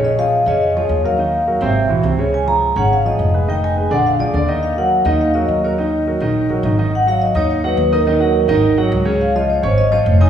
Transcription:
<<
  \new Staff \with { instrumentName = "Vibraphone" } { \time 4/4 \key ees \minor \tempo 4 = 209 ees''8 f''4 ees''4 des''4 f''8~ | f''4. fes''4 r4. | aes''8 bes''4 ges''8 f''8 ees''4 r8 | g''8 aes''4 ges''8 f''8 d''4 r8 |
f''8 ges''4 ees''8 f''8 ees''4 des''8 | ees''2. r4 | ges''8 f''8 ees''8 des''8 ees''8 ces''4 bes'8~ | bes'2~ bes'8 r4. |
f''8 ees''8 des''8 c''8 ees''8 des''4 aes''8 | }
  \new Staff \with { instrumentName = "Grand piano" } { \time 4/4 \key ees \minor <cis cis' cis''>8 <f f' aes'>4 <des des' des''>4 <f f' aes'>4 <ges ges' bes'>8 | <ees ees' ees''>4 <ges ges' bes'>8 <c c' c''>4 <e e' ges'>8 <c c' c''>8 <des des' des''>8~ | <des des' des''>8 <f f' aes'>4 <des des' des''>4 <f f' aes'>4 <aes aes' ces''>8 | <ees ees' ees''>4 <aes aes' ces''>8 <d d' d''>4 <f f' aes'>8 <d d' d''>8 <ees ees' ees''>8~ |
<ees ees' ees''>8 <ges ges' bes'>4 <ees ees' ees''>4 <ges ges' bes'>4 <ges ges' bes'>8 | <ees ees' ees''>4 <ges ges' bes'>8 <ees ees' ees''>4 <ges ges' bes'>8 <ees ees' ees''>8 <ees ees' ees''>8 | r8 <ges ges' ges''>4 <ees' ees'' ees'''>4 <ges ges' ges''>4 <ees' ees'' ees'''>8 | <ees ees' ees''>8 <ges ges' ges''>4 <ees ees' ees''>4 <ges ges' ges''>4 <des des' des''>8~ |
<des des' des''>8 <f f' f''>4 <des' des'' des'''>4 <f f' f''>4 <ees' ees'' ees'''>8 | }
  \new Staff \with { instrumentName = "Upright bass" } { \clef bass \time 4/4 \key ees \minor bes,,4. f,4. ees,4~ | ees,4. aes,,4 b,,8 des,4~ | des,4. aes,,4. f,,4~ | f,,4. bes,,4 d,8 ees,4~ |
ees,4. ees,4. ees,4~ | ees,4. bes,,4 bes,,8 aes,,4~ | aes,,4. ees,4. ees,4~ | ees,4. aes,,4. des,4~ |
des,4. aes,,4. f,,4 | }
>>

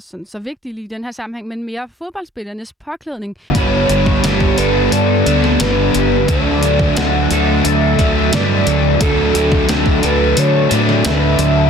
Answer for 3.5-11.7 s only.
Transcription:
<<
  \new Staff \with { instrumentName = "Soft synth lead" } { \time 4/4 \key d \major \tempo 4 = 88 cis''4. b'8 d''4 b'4 | d''4 fis''4 e''4 d''4 | a'4 a'8 b'8 cis''8 d''8 e''4 | }
  \new Staff \with { instrumentName = "Clean electric guitar" } { \time 4/4 \key d \major b'4 g'8 a'8 a'4 b'8 g'8 | a'4 fis'8 a'8 a'4 b'8 a'8 | a'4 g''8 a'8 a'4 b'8 a'8 | }
  \new Staff \with { instrumentName = "Overdriven electric guitar" } { \time 4/4 \key d \major <g, d g b d'>4 <d g b d'>8 <g b d'>4 <g b d'>8 <d g b d'>4 | <d fis a d'>4 <d fis a d'>8 <fis a d'>4 <fis a d'>8 <d fis a d'>4 | <d fis a d'>4 <d fis a d'>8 <fis a d'>4 <fis a d'>8 <d fis a d'>4 | }
  \new Staff \with { instrumentName = "Overdriven electric guitar" } { \time 4/4 \key d \major <g, d g b d'>8 <g b d'>8 <d g b d'>8 <g b d'>4 <g b d'>8 <d g b d'>4 | <d fis a d'>8 <fis a d'>8 <d fis a d'>8 <fis a d'>4 <fis a d'>8 <d fis a d'>4 | <d fis a d'>8 <fis a d'>8 <d fis a d'>8 <fis a d'>4 <fis a d'>8 <d fis a d'>4 | }
  \new Staff \with { instrumentName = "Fingered electric bass" } { \clef bass \time 4/4 \key d \major g,,8 g,,8 g,,8 g,,8 g,8 d,8 g,,8 g,,8 | d,4 d,8 d,8 d,8 d,8 g,8 d,8 | d,8 d,8 d,8 d,8 d8 a,8 d,8 d,8 | }
  \new DrumStaff \with { instrumentName = "Drums" } \drummode { \time 4/4 <hh bd>8 hh16 bd16 <hh sn>16 bd16 hh8 hh8 hh16 sn16 <hh sn>8 hh8 | <hh bd>8 hh16 bd16 <hh sn>8 hh8 hh8 <hh bd>8 <hh sn>8 hh8 | <hh bd>8 hh16 bd16 <hh sn>16 bd16 hh8 hh8 hh16 sn16 <hh sn>8 hh8 | }
>>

